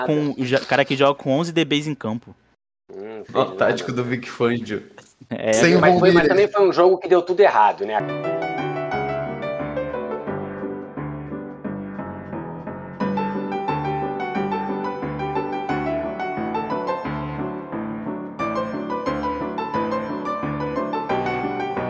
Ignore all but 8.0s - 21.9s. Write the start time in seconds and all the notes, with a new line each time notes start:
Already playing: D3 F#4
8.09 D5
8.24 E3 G4 E5
8.42 F#5
8.58 D3 F#4 G5
8.76 E5
8.91 C#2 C#3 F#5
9.09 E5
9.26 G3 A#3 G4
9.42 D5
9.59 D2 D3
9.77 C5
9.93 A3 C4 F#4 B4
10.11 A4
10.27 G1 G2 G4
10.62 G3 B3 D4
10.97 D2 D3
11.31 G3 B3 D4
11.64 G1 G2
11.99 F#1 F#2
12.33 E1 E2
12.67 F#1 F#2
13.00 G1 G2 B4 B5
13.17 A4 A5
13.35 G3 B3 D4
13.52 G4 G5
13.68 D2 D3 A4 A5
13.85 G4 G5
14.02 G3 B3 D4
14.20 F#4 F#5
14.35 G1 G2 G4 G5
14.52 A4 A5
14.69 G3 B3 D4
14.84 B4 B5
15.02 D2 D3
15.19 G4 G5
15.35 G3 B3 D4 A4 A5
15.53 G4 G5
15.69 D2 D3 F#4 F#5
15.86 E4 E5
16.03 F#3 A3 D4
16.19 F#4 F#5
16.37 A1 A2
16.54 A4 A5
16.70 F#3 A3 D4 B4 B5
16.87 C5 A5 C6
17.05 D2 D3
17.38 F#3 A3 D4
17.72 A1 A2
18.06 F#3 A3 D4
18.39 A1 A2 D5 D6
18.55 C5 C6
18.73 F#3 A3 D4
18.90 B4 B5
19.06 D2 D3 C5 C6
19.23 B4 B5
19.41 F#3 A3 D4
19.58 A4 A5
19.74 A1 A2 B4 B5
19.91 C5 C6
20.09 F#3 A3 D4
20.25 D5 D6
20.43 D2 D3
20.60 B4 B5
20.76 F#3 A3 D4 C5 C6
20.93 A4 A5
21.09 B1 B2 G4 G5
21.26 F#4 F#5
21.43 G3 D4
21.60 G4 G5
21.77 B1 B2